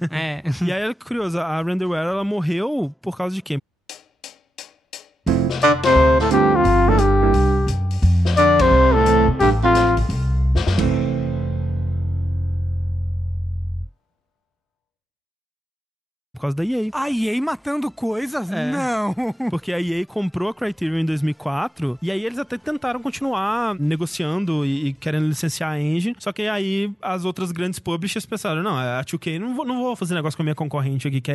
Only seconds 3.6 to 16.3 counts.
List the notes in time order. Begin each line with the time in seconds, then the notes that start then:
3.89 closed hi-hat
4.24 closed hi-hat
4.58 closed hi-hat
4.93 closed hi-hat
5.26 F1 F3 A3 C4 E4, open hi-hat
5.50 snare
5.62 D3 D5, closed hi-hat
5.83 C3 C5, snare, ride
5.95 D2
6.19 A2 A4, snare
6.31 G2 D3 A3 C4 F4 G4, closed hi-hat
6.55 F2 F4
6.64 G1, open hi-hat
6.88 A2 F3 A#3 D4 A4
6.98 G2 G4, closed hi-hat
7.21 G3 A#3 E4
7.33 C2, open hi-hat
7.67 F#2, closed hi-hat
7.91 open hi-hat
8.02 F2, open hi-hat
8.25 snare
8.37 D3 D5, closed hi-hat
8.59 C3 C5, kick, ride
8.71 C2
8.92 A2 A4
9.06 E3 A3 C4, closed hi-hat
9.28 C3
9.40 A1 G2 G4, open hi-hat
9.63 F2 F4
9.75 snare, closed hi-hat
9.97 kick, open hi-hat
10.09 C2, open hi-hat
10.55 F2, snare
10.66 F#2, snare
10.77 F1 E3 A3 C4, kick, crash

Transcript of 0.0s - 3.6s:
é. E aí é curioso, a Renderware ela morreu por causa de quem?